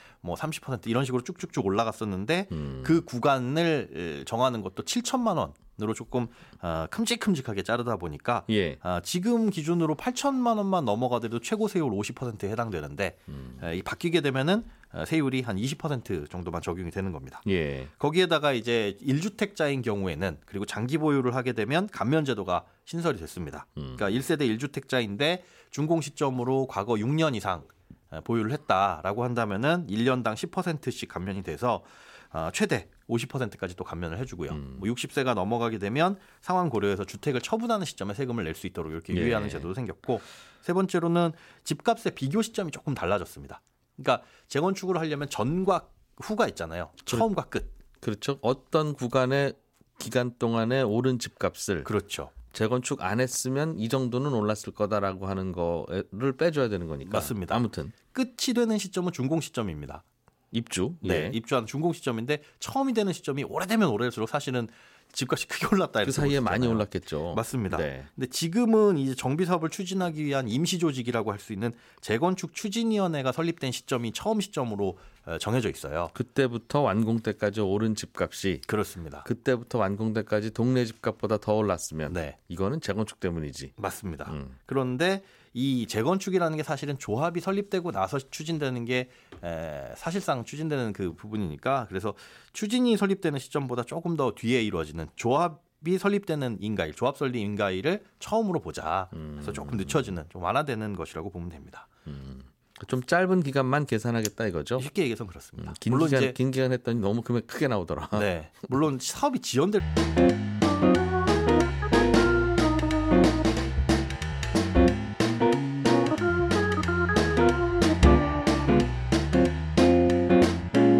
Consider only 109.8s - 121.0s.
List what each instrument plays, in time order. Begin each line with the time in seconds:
Already playing: tonewheel organ D#2
109.97 snare, hi-hat pedal, ride
110.16 hollow-body jazz guitar F#3 C4 F4, ride
110.29 tonewheel organ G#2, ride
110.62 tonewheel organ F#2 D4, snare, hi-hat pedal, ride
110.82 tonewheel organ F#2 D#4, hollow-body jazz guitar F#3 C4 F4
110.95 tonewheel organ F2 F#4, ride
111.27 tonewheel organ D#2 G#4, snare, hi-hat pedal, ride
111.47 hollow-body jazz guitar B3 F4 A#4, tonewheel organ D#4, ride
111.59 tonewheel organ C#2 F4, ride
111.82 tonewheel organ G#4
111.91 tonewheel organ G#1 G#4, hollow-body jazz guitar B3 F4 A#4, snare, hi-hat pedal, ride
112.14 tonewheel organ F4, snare, ride
112.25 tonewheel organ A#1
112.58 tonewheel organ B1 D#4, snare, hi-hat pedal, ride
112.79 tonewheel organ D#4, ride
112.90 tonewheel organ G#1, ride
113.11 hollow-body jazz guitar F#3 C4 F4
113.23 tonewheel organ A#1, snare, hi-hat pedal, ride
113.45 snare, ride
113.56 tonewheel organ C2, snare, ride
113.78 kick
113.88 tonewheel organ C#2, snare, hi-hat pedal, ride
114.09 tonewheel organ C#2, ride
114.21 tonewheel organ D#2, ride
114.32 tonewheel organ C#2
114.43 tonewheel organ A#1, ride
114.53 tonewheel organ F#2, snare, hi-hat pedal
114.75 hollow-body jazz guitar F#3 C4 F4, kick
114.86 tonewheel organ G#2, ride
115.07 tonewheel organ G#2
115.20 tonewheel organ A#2, snare, hi-hat pedal, ride
115.40 tonewheel organ A#2, hollow-body jazz guitar B3 F4 A#4
115.52 tonewheel organ C#3, ride
115.85 tonewheel organ B2, hollow-body jazz guitar B3 F4 A#4, snare, hi-hat pedal, ride
115.89 tonewheel organ C#4
116.06 tonewheel organ B2, ride
116.11 tonewheel organ D#4
116.17 tonewheel organ G#2, ride
116.21 tonewheel organ F4
116.29 tonewheel organ F2
116.39 tonewheel organ C#2
116.50 tonewheel organ F#2, snare, hi-hat pedal, ride
116.55 tonewheel organ G#4
116.72 ride
116.77 tonewheel organ D#4
116.83 tonewheel organ F2, ride
116.88 tonewheel organ F4
117.09 tonewheel organ G#4
117.16 tonewheel organ D#2, snare, hi-hat pedal, ride
117.37 hollow-body jazz guitar B3 F4 A#4, ride
117.41 tonewheel organ F4
117.49 tonewheel organ C#2, ride
117.60 tonewheel organ B1
117.70 tonewheel organ G#1
117.80 tonewheel organ F2, snare, hi-hat pedal, ride
117.84 tonewheel organ D#4
118.03 hollow-body jazz guitar D3 G#3 B3 F4, tonewheel organ D4, kick, ride
118.13 tonewheel organ D2
118.35 tonewheel organ D2
118.47 tonewheel organ C#2, snare, hi-hat pedal, ride
118.67 hollow-body jazz guitar D3 G#3 B3 F4
118.80 tonewheel organ B1, ride
119.11 tonewheel organ D2, snare, hi-hat pedal, ride
119.33 hollow-body jazz guitar F#3 C4 F4, ride
119.45 tonewheel organ D#2, ride
119.77 tonewheel organ F2, hollow-body jazz guitar C4 F4, snare, hi-hat pedal, ride
120.09 tonewheel organ F#2, ride
120.29 tonewheel organ F#2, hollow-body jazz guitar F#3 C4 F4
120.41 tonewheel organ F2, snare, hi-hat pedal, ride
120.62 tonewheel organ F2
120.73 tonewheel organ A#2, hollow-body jazz guitar G#3 C#4 F4, ride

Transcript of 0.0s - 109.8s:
뭐30% 이런 식으로 쭉쭉쭉 올라갔었는데 음. 그 구간을 에, 정하는 것도 7천만 원 으로 조금 아, 큼직큼직하게 자르다 보니까 예. 아, 지금 기준으로 8천만 원만 넘어가더라도 최고 세율 50%에 해당되는데 음. 에, 이 바뀌게 되면은 어, 세율이 한20% 정도만 적용이 되는 겁니다. 예. 거기에다가 이제 1주택자인 경우에는 그리고 장기 보유를 하게 되면 감면 제도가 신설이 됐습니다. 음. 그러니까 1세대 1주택자인데 준공 시점으로 과거 6년 이상 어, 보유를 했다라고 한다면은 1년당 10%씩 감면이 돼서 어, 최대 50%까지 또 감면을 해주고요. 음. 뭐 60세가 넘어가게 되면 상황 고려해서 주택을 처분하는 시점에 세금을 낼수 있도록 이렇게 예. 유예하는 제도도 생겼고 세 번째로는 집값의 비교 시점이 조금 달라졌습니다. 그러니까 재건축을 하려면 전과 후가 있잖아요. 처음과 끝. 그렇죠. 어떤 구간의 기간 동안에 오른 집값을 그렇죠. 재건축 안 했으면 이 정도는 올랐을 거다라고 하는 거를 빼줘야 되는 거니까. 맞습니다. 아무튼 끝이 되는 시점은 준공 시점입니다. 입주. 네, 예. 입주한 준공 시점인데 처음이 되는 시점이 오래되면 오래될수록 사실은 집값이 크게 올랐다. 그 사이에 많이 보시잖아요. 올랐겠죠. 맞습니다. 네. 근데 지금은 이제 정비 사업을 추진하기 위한 임시 조직이라고 할수 있는 재건축 추진위원회가 설립된 시점이 처음 시점으로 어, 정해져 있어요. 그때부터 완공 때까지 오른 집값이 그렇습니다. 그때부터 완공 때까지 동네 집값보다 더 올랐으면 네. 이거는 재건축 때문이지. 맞습니다. 음. 그런데 이 재건축이라는 게 사실은 조합이 설립되고 나서 추진되는 게 에, 사실상 추진되는 그 부분이니까 그래서 추진이 설립되는 시점보다 조금 더 뒤에 이루어지는 조합 이 설립되는 인가일, 조합 설립 인가일을 처음으로 보자. 그래서 조금 늦춰지는, 좀 완화되는 것이라고 보면 됩니다. 좀 짧은 기간만 계산하겠다 이거죠. 쉽게 얘기해서 그렇습니다. 음, 긴 물론 기간 이제 긴 기간 했더니 너무 금액 크게 나오더라. 네. 물론 사업이 지연될